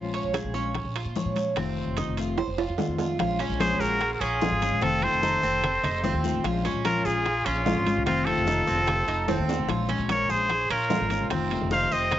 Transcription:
Already playing: A#1 F3 G#3 C#4 F4
0.13 C#5, high bongo, high conga, high timbale
0.24 A#1
0.34 G#4, high bongo, high conga, high timbale, short guiro
0.44 A#1
0.54 G#3 C#4 F4, high conga, short guiro
0.74 muted steel-string acoustic guitar stroke, high bongo, high conga, high timbale, long guiro
0.84 A#1
0.96 F4, high bongo, high conga, high timbale
1.05 A#2
1.16 F3 G#3 C#4 F4 C#5, high bongo, low bongo, high conga, short guiro
1.25 A#2
1.36 high bongo, high conga, high timbale, short guiro
1.56 F1 C3 D#3 A3 C4 F4, high bongo, high conga, high timbale, long guiro
1.77 high bongo, high conga
1.88 F1
1.97 D#4, high bongo, high conga, high timbale, short guiro
2.07 F1
2.17 D#3 A3 C4 F4, high conga, high timbale, short guiro
2.38 C5, muted steel-string acoustic guitar stroke, high bongo, high conga, high timbale, long guiro
2.48 F1
2.58 F4, high bongo, high conga, high timbale
2.69 F2
2.78 D#3 A3 C4 F4, high bongo, low bongo, high conga, low timbale, short guiro
2.88 F2
2.98 F4, high bongo, high conga, low timbale, short guiro
3.18 A#1 F3 G#3 C#4 F4, high bongo, high timbale, long guiro
3.39 G#3 C#4 F4, high conga, high timbale
3.49 A#1
3.59 F3 G#3 C#4 F4 G#4 C5, high bongo, high conga, high timbale, short guiro
3.79 A#1 F#4 G#4 A#4, high bongo, high conga, short guiro
4.01 muted steel-string acoustic guitar stroke, high bongo, high conga, high timbale, long guiro
4.14 F#4 A#4
4.20 A#1 C#4 F4 G#4, high bongo, high conga, high timbale
4.41 F3 G#3 C#4 F4, high bongo, low bongo, high conga, low timbale, short guiro
4.51 G#1
4.61 G#3 C#4 F4, high bongo, high conga, high timbale, short guiro
4.72 A#1
4.81 F1 C3 D#3 A3 C4 F4 A4, high bongo, high timbale, long guiro
5.02 D#3 A3 C4 F4 A4 C5, high conga, high timbale
5.12 F1
5.23 D#3 A3 C4 D#4 F4, high bongo, high conga, short guiro
5.43 F1 C4, high bongo, high conga, short guiro
5.63 muted steel-string acoustic guitar stroke, high bongo, high conga, low conga, high timbale, long guiro
5.83 F1 D#4, high bongo, high conga, low conga, high timbale
6.03 D#3 A3 C4 F4, high bongo, low bongo, high conga, short guiro
6.14 D#2
6.23 D#3 A3 C4 F4, high bongo, short guiro
6.34 A1
6.44 A#1 F3 G#3 C#4 F4, high bongo, high conga, high timbale, long guiro
6.64 G#3 C#4 F4, high conga, high timbale
6.74 A#1
6.84 F3 G#3 C#4 F4 A#4, high bongo, high conga, high timbale, short guiro
7.04 A#1 F4 G#4, high bongo, short guiro
7.25 muted steel-string acoustic guitar stroke, high bongo, high conga, high timbale, long guiro
7.45 A#1 C#4 F4, high bongo, high conga, high timbale
7.65 F3 G#3 C#4 F4, high bongo, low bongo, high conga, low timbale, short guiro
7.76 G#1
7.85 G#3 C#4 F4, high bongo, high conga, high timbale, short guiro
7.97 C2
8.06 F1 C3 D#3 A3 C4 F4, high bongo, high conga, high timbale, long guiro
8.26 D#3 A3 C4 F4 A4, high conga, high timbale
8.38 F1
8.47 D#3 A3 C4 D#4 F4, high bongo, high conga, short guiro
8.67 F1 C4, high bongo, high conga, short guiro
8.88 muted steel-string acoustic guitar stroke, high bongo, high conga, low conga, high timbale, long guiro
9.08 F1 D#4, high bongo, high conga, high timbale
9.28 D#3 A3 C4 F4, high bongo, low bongo, high conga, high timbale, short guiro
9.38 D#2
9.48 D#3 A3 C4 F4, high bongo, low timbale, short guiro
9.58 F1
9.68 A#1 F3 G#3 C#4 F4, high bongo, high timbale, long guiro
9.89 G#3 C#4 F4, high conga, high timbale
9.99 A#1
10.09 F3 G#3 C#4 F4 A#4 C#5, high bongo, high conga, high timbale, short guiro
10.29 A#1 G#4 C5, high bongo, high conga, short guiro
10.50 muted steel-string acoustic guitar stroke, high bongo, high conga, high timbale, long guiro
10.69 A#1 C#4 F4 A#4, high bongo, high conga, high timbale
10.90 F3 G#3 C#4 F4, high bongo, low bongo, high conga, low timbale, short guiro
11.00 G#1
11.10 G#3 C#4 F4, high bongo, high conga, high timbale, short guiro
11.21 C2
11.30 F1 C3 D#3 A3 C4 F4, high bongo, high timbale, long guiro
11.51 D#3 A3 C4 F4, high conga, high timbale
11.61 F1
11.71 D#3 A3 D#4 C5 F5, high bongo, high conga, short guiro
11.91 F1 C4 C5 D#5, high bongo, high conga, short guiro
12.12 muted steel-string acoustic guitar stroke, high bongo, high conga, low conga, high timbale, long guiro

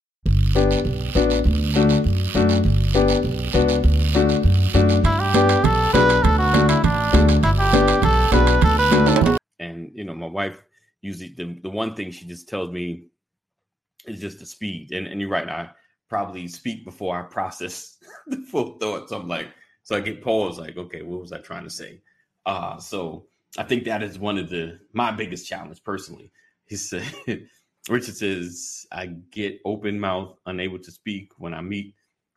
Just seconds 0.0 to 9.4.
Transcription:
0.26 G1, long guiro
0.55 B3 D4 G4, short guiro
0.71 short guiro
0.85 B1, long guiro
1.15 A1 B3 D4 F#4, short guiro
1.30 short guiro
1.44 D2, long guiro
1.74 A3 D4 F#4, short guiro
1.89 short guiro
2.04 F#2, long guiro
2.35 F#2 A3 D4 F#4, short guiro
2.49 short guiro
2.64 G1, long guiro
2.94 B3 D4 G4, short guiro
3.08 short guiro
3.23 B1, long guiro
3.53 C#2 B3 D4 F#4, short guiro
3.68 short guiro
3.84 D2, long guiro
4.13 A3 D4 F#4, short guiro
4.29 short guiro
4.43 F#2, long guiro
4.74 F#2 A3 D4 F#4, short guiro
4.89 short guiro
5.04 G2 E4, high conga, high timbale, long guiro
5.20 G4
5.34 B3 D4 G4, high conga, high timbale, short guiro
5.49 high timbale, short guiro
5.64 B1 A4, high conga, low conga, high timbale, long guiro
5.93 B1 B3 D4 F#4 B4, high conga, high timbale, low timbale, short guiro
6.09 high timbale, short guiro
6.23 D2 A4, high conga, low conga, high timbale, long guiro
6.39 F#4
6.53 A3 D4 F#4, high conga, high timbale, short guiro
6.69 E4, high timbale, short guiro
6.84 A1 D4, high conga, low conga, high timbale, long guiro
7.13 D2 A3 D4 F#4, high conga, high timbale, low timbale, short guiro
7.28 high timbale, short guiro
7.43 G1 E4, high conga, high timbale, long guiro
7.59 G4
7.73 B3 D4 G4, high conga, high timbale, short guiro
7.88 high timbale, short guiro
8.02 B1 A4, high conga, low conga, high timbale, long guiro
8.32 B1 B3 D4 F#4 B4, high conga, high timbale, low timbale, short guiro
8.47 high timbale, short guiro
8.61 D2 A4, high conga, low conga, high timbale, long guiro
8.79 B4
8.91 A3 D4 F#4, high conga, high timbale, short guiro
9.06 A4, high timbale, short guiro
9.16 high timbale
9.21 A1 F#4, high conga, low conga, long guiro
9.26 low timbale

